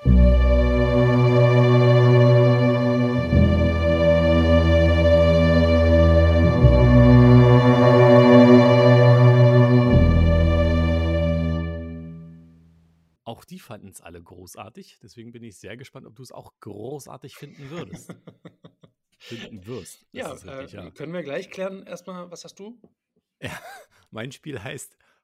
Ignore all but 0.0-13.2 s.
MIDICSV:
0, 0, Header, 1, 4, 480
1, 0, Start_track
1, 0, Key_signature, 2, "minor"
1, 0, Tempo, 500000
1, 12633, End_track
2, 0, Start_track
2, 0, Title_t, "Violin section"
2, 0, Program_c, 0, 48
2, 39, Note_on_c, 0, 74, 30
2, 3162, Note_off_c, 0, 74, 0
2, 3211, Note_on_c, 0, 74, 39
2, 6325, Note_off_c, 0, 74, 0
2, 6363, Note_on_c, 0, 74, 43
2, 9479, Note_off_c, 0, 74, 0
2, 9520, Note_on_c, 0, 74, 25
2, 11058, Note_off_c, 0, 74, 0
2, 12633, End_track
3, 0, Start_track
3, 0, Title_t, "Cello section"
3, 0, Program_c, 1, 48
3, 53, Note_on_c, 1, 47, 29
3, 3168, Note_off_c, 1, 47, 0
3, 3213, Note_on_c, 1, 40, 42
3, 6326, Note_off_c, 1, 40, 0
3, 6373, Note_on_c, 1, 47, 48
3, 9523, Note_off_c, 1, 47, 0
3, 9528, Note_on_c, 1, 40, 34
3, 11100, Note_off_c, 1, 40, 0
3, 12633, End_track
4, 0, Start_track
4, 0, Title_t, "Double bass section"
4, 0, Program_c, 2, 48
4, 45, Note_on_c, 2, 35, 28
4, 797, Note_off_c, 2, 35, 0
4, 3210, Note_on_c, 2, 28, 35
4, 3958, Note_off_c, 2, 28, 0
4, 6366, Note_on_c, 2, 35, 43
4, 7114, Note_off_c, 2, 35, 0
4, 9530, Note_on_c, 2, 28, 25
4, 10274, Note_off_c, 2, 28, 0
4, 12633, End_track
0, 0, End_of_file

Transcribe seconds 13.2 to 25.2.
Auch die fanden es alle großartig. Deswegen bin ich sehr gespannt, ob du es auch großartig finden würdest. finden wirst. Ja, richtig, äh, ja. können wir gleich klären. Erstmal, was hast du? Mein Spiel heißt